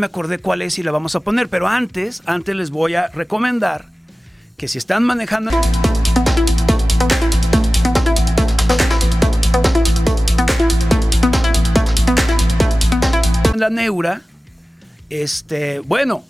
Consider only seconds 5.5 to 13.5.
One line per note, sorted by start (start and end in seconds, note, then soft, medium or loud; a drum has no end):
5.52 5.58 E4 loud
5.52 snare soft
5.52 closed hi-hat medium
5.62 5.73 A1 loud
5.62 closed hi-hat medium
5.62 open hi-hat loud
5.74 5.84 A1 medium
5.74 closed hi-hat medium
5.84 5.88 A3 loud
5.84 kick loud
5.84 closed hi-hat medium
5.95 closed hi-hat medium
6.05 6.15 A1 loud
6.05 closed hi-hat medium
6.05 open hi-hat loud
6.16 6.26 A1 medium
6.16 6.20 B3 medium
6.16 closed hi-hat medium
6.26 6.30 C4 medium
6.26 kick loud
6.26 snare loud
6.26 closed hi-hat medium
6.37 6.43 E4 loud
6.37 closed hi-hat medium
6.47 6.58 A1 loud
6.47 closed hi-hat medium
6.47 open hi-hat loud
6.58 6.68 A1 medium
6.58 closed hi-hat medium
6.69 6.73 A3 loud
6.69 kick loud
6.69 closed hi-hat medium
6.79 closed hi-hat medium
6.90 7.00 A1 medium
6.90 closed hi-hat medium
6.90 open hi-hat loud
7.00 7.11 A1 medium
7.00 7.04 B3 medium
7.00 closed hi-hat medium
7.10 7.15 C4 medium
7.10 kick loud
7.10 snare loud
7.10 clap loud
7.10 closed hi-hat medium
7.21 7.27 E4 loud
7.21 closed hi-hat soft
7.21 closed hi-hat medium
7.32 7.42 A1 loud
7.32 closed hi-hat medium
7.32 open hi-hat loud
7.43 7.53 A1 medium
7.43 closed hi-hat medium
7.53 7.57 A3 loud
7.53 kick loud
7.53 closed hi-hat medium
7.64 closed hi-hat medium
7.74 7.84 A1 loud
7.74 closed hi-hat medium
7.74 open hi-hat loud
7.85 7.95 A1 medium
7.85 7.89 B3 medium
7.85 closed hi-hat medium
7.95 7.99 C4 medium
7.95 kick loud
7.95 snare loud
7.95 closed hi-hat medium
8.06 8.12 E4 loud
8.06 closed hi-hat medium
8.16 8.27 A1 loud
8.16 closed hi-hat medium
8.16 open hi-hat loud
8.27 8.37 A1 medium
8.27 closed hi-hat medium
8.38 8.42 A3 loud
8.38 kick loud
8.38 closed hi-hat medium
8.38 closed hi-hat loud
8.48 snare soft
8.48 closed hi-hat medium
8.58 8.69 A1 loud
8.58 snare loud
8.58 closed hi-hat medium
8.58 open hi-hat loud
8.69 8.80 A1 medium
8.69 8.73 B3 medium
8.69 snare loud
8.69 closed hi-hat medium
8.80 8.84 C4 medium
8.80 kick loud
8.80 snare loud
8.80 clap loud
8.80 closed hi-hat medium
8.80 closed hi-hat loud
8.90 8.96 E4 loud
8.90 snare loud
8.90 closed hi-hat medium
9.01 9.11 A1 loud
9.01 closed hi-hat medium
9.01 open hi-hat loud
9.12 9.22 A1 medium
9.12 closed hi-hat medium
9.22 9.26 A3 loud
9.22 kick loud
9.22 closed hi-hat medium
9.33 closed hi-hat medium
9.43 9.53 A1 loud
9.43 closed hi-hat medium
9.43 open hi-hat loud
9.54 9.64 A1 medium
9.54 9.58 B3 medium
9.54 closed hi-hat medium
9.64 9.68 C4 medium
9.64 kick loud
9.64 snare loud
9.64 closed hi-hat medium
9.75 9.81 E4 loud
9.75 closed hi-hat soft
9.85 9.96 A1 loud
9.85 closed hi-hat medium
9.85 open hi-hat loud
9.96 10.06 A1 medium
9.96 closed hi-hat medium
10.07 10.11 A3 loud
10.07 kick loud
10.07 closed hi-hat medium
10.17 closed hi-hat soft
10.27 10.38 A1 loud
10.27 closed hi-hat medium
10.27 open hi-hat loud
10.38 10.49 A1 medium
10.38 10.42 B3 medium
10.38 closed hi-hat medium
10.49 10.53 C4 medium
10.49 kick loud
10.49 snare loud
10.49 clap loud
10.49 closed hi-hat medium
10.59 10.65 E4 loud
10.59 closed hi-hat soft
10.70 10.80 A1 loud
10.70 closed hi-hat medium
10.70 open hi-hat loud
10.81 10.91 A1 medium
10.81 closed hi-hat medium
10.91 10.95 A3 loud
10.91 kick loud
10.91 closed hi-hat medium
11.02 closed hi-hat medium
11.12 11.22 A1 medium
11.12 closed hi-hat medium
11.12 open hi-hat loud
11.23 11.33 A1 medium
11.23 11.27 B3 medium
11.23 closed hi-hat medium
11.33 11.37 C4 medium
11.33 kick loud
11.33 snare loud
11.33 closed hi-hat medium
11.44 11.50 E4 loud
11.44 closed hi-hat soft
11.54 11.65 A1 loud
11.54 closed hi-hat medium
11.54 open hi-hat loud
11.65 11.75 A1 medium
11.65 closed hi-hat medium
11.75 11.80 A3 loud
11.75 kick loud
11.75 closed hi-hat medium
11.86 snare soft
11.86 closed hi-hat soft
11.96 12.07 A1 loud
11.96 closed hi-hat medium
11.96 open hi-hat loud
12.07 12.18 A1 medium
12.07 12.11 B3 medium
12.07 closed hi-hat medium
12.18 12.22 C4 medium
12.18 kick loud
12.18 snare loud
12.18 clap loud
12.18 closed hi-hat medium
12.29 12.34 E4 loud
12.29 snare soft
12.29 closed hi-hat medium
12.39 12.49 A1 loud
12.39 closed hi-hat medium
12.39 open hi-hat loud
12.50 12.60 A1 medium
12.50 closed hi-hat medium
12.60 12.64 A3 loud
12.60 kick loud
12.60 closed hi-hat medium
12.71 closed hi-hat soft
12.81 12.91 A1 loud
12.81 closed hi-hat medium
12.81 open hi-hat loud
12.92 13.02 A1 medium
12.92 12.96 B3 medium
12.92 closed hi-hat medium
13.02 13.06 C4 medium
13.02 kick loud
13.02 snare loud
13.02 closed hi-hat medium
13.13 13.19 E4 loud
13.13 closed hi-hat soft
13.23 13.34 A1 loud
13.23 closed hi-hat medium
13.23 open hi-hat loud
13.34 13.44 A1 medium
13.34 closed hi-hat soft
13.45 13.49 A3 loud
13.45 kick loud
13.45 closed hi-hat medium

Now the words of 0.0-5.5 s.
me acordé cuál es y la vamos a poner. Pero antes, antes les voy a recomendar que si están manejando